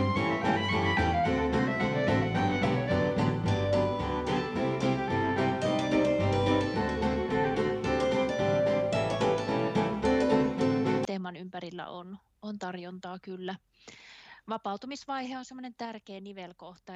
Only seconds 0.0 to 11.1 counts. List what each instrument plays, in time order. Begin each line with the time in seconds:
Already playing: upright bass G2
0.03 violin C6
0.15 upright bass A2, steel-string acoustic guitar C#3 E3 G3 A3 C#4 E4 G4 A4, violin C#6
0.31 violin E5
0.41 upright bass G2, steel-string acoustic guitar C#3 E3 G3 A3 C#4 E4 A4, violin G5
0.46 steel-string acoustic guitar G4
0.56 violin B5
0.68 upright bass F#2, steel-string acoustic guitar C#3 G3, violin C#6
0.72 steel-string acoustic guitar E3 A3 C#4 E4 G4 A4
0.85 violin B5
0.97 upright bass E2, steel-string acoustic guitar C#3 E3 G3 A3 C#4 E4 G4 A4, violin G5
1.12 violin F5
1.23 upright bass D2, steel-string acoustic guitar D3 A3 C4 F#4 A4, violin F#5
1.40 violin A4
1.52 upright bass C2, steel-string acoustic guitar D3 A3 C4 F#4 A4, violin C5
1.67 violin E5
1.80 upright bass B1, steel-string acoustic guitar D3 A3 C4 F#4 A4, violin F#5
1.95 violin D5
2.07 upright bass A1, steel-string acoustic guitar D3 A3 C4 F#4 A4, violin E5
2.21 violin F#5
2.34 upright bass G1, steel-string acoustic guitar D3 F#3 B3 D4 G4, violin G5
2.50 violin F#5
2.61 upright bass B1, steel-string acoustic guitar D3 F#3 B3 D4 G4, violin E5
2.76 violin C#5
2.87 upright bass F#1, steel-string acoustic guitar D3 F#3 B3 G4, violin D5
2.91 steel-string acoustic guitar D4
3.04 muted upright bass stroke
3.16 upright bass A1, steel-string acoustic guitar D3 F#3 B3 D4 G4
3.43 upright bass G1, steel-string acoustic guitar D3 F#3 B3 D4 G4
3.48 steel-string acoustic guitar D5
3.72 steel-string acoustic guitar D3 F#3 B3 D4 G4 B4
3.99 upright bass D2, steel-string acoustic guitar D3 F#3 B3 D4 G4
4.26 steel-string acoustic guitar D3 F#3 B3 D4 G4 A4
4.54 upright bass C2, steel-string acoustic guitar C3 G3 C4 E4 G4
4.80 steel-string acoustic guitar C3 G3 C4 E4 G4
4.96 violin G4
5.07 upright bass G1, steel-string acoustic guitar C3 G3 C4 E4 G4, violin A4
5.36 steel-string acoustic guitar C3 G3 C4 E4 G4, violin G4
5.61 upright bass C2, steel-string acoustic guitar C3 D#5
5.66 steel-string acoustic guitar G3 C4 D#4 G4 D5
5.79 steel-string acoustic guitar D5
5.91 steel-string acoustic guitar C3 G3 C4 D#4 G4 D5
6.05 steel-string acoustic guitar C5
6.18 upright bass G1, steel-string acoustic guitar C3 G3 C4 D#4 G4 D5
6.32 steel-string acoustic guitar B4
6.46 steel-string acoustic guitar C3 G3 C4 D#4 G4 D5
6.61 steel-string acoustic guitar A4
6.74 upright bass D2, steel-string acoustic guitar D3 A3 C4 F#4 A4
6.89 steel-string acoustic guitar F#4
7.02 steel-string acoustic guitar D3 A3 C4 F#4 A4
7.16 violin F#4
7.28 upright bass A1, steel-string acoustic guitar D3 A3 C4 F#4 A4, violin A4
7.44 violin G4
7.54 steel-string acoustic guitar D3 A3 C4 F#4 A4, violin F#4
7.83 upright bass D2, steel-string acoustic guitar D3 G3 C4 D4 G4 A4
8.00 steel-string acoustic guitar C5
8.11 steel-string acoustic guitar D3 G3 C4 D4 G4
8.29 steel-string acoustic guitar D5
8.38 upright bass A1, steel-string acoustic guitar D3 G3 C4 D4 G4
8.66 steel-string acoustic guitar D3 G3 C4 D4 G4
8.92 upright bass A1, steel-string acoustic guitar C#3 E3 G3 A3 C#4 E4 G4 A4 E5
9.10 steel-string acoustic guitar C#5
9.20 steel-string acoustic guitar C#3 E3 G3 A3 C#4 E4 G4 A4 B4
9.38 steel-string acoustic guitar A4
9.47 upright bass B1, steel-string acoustic guitar C#3 E3 G3 A3 C#4 E4 G4 A4
9.75 upright bass C#2, steel-string acoustic guitar C#3 E3 G3 A3 C#4 E4 G4 A4
10.02 upright bass D2, steel-string acoustic guitar D3 A3 C4 F#4 A4 D5
10.20 steel-string acoustic guitar B4
10.29 steel-string acoustic guitar D3 A3 C4 F#4 A4
10.57 upright bass A1, steel-string acoustic guitar D3 A3 C4 F#4 A4
10.86 steel-string acoustic guitar D3 A3 C4 F#4 A4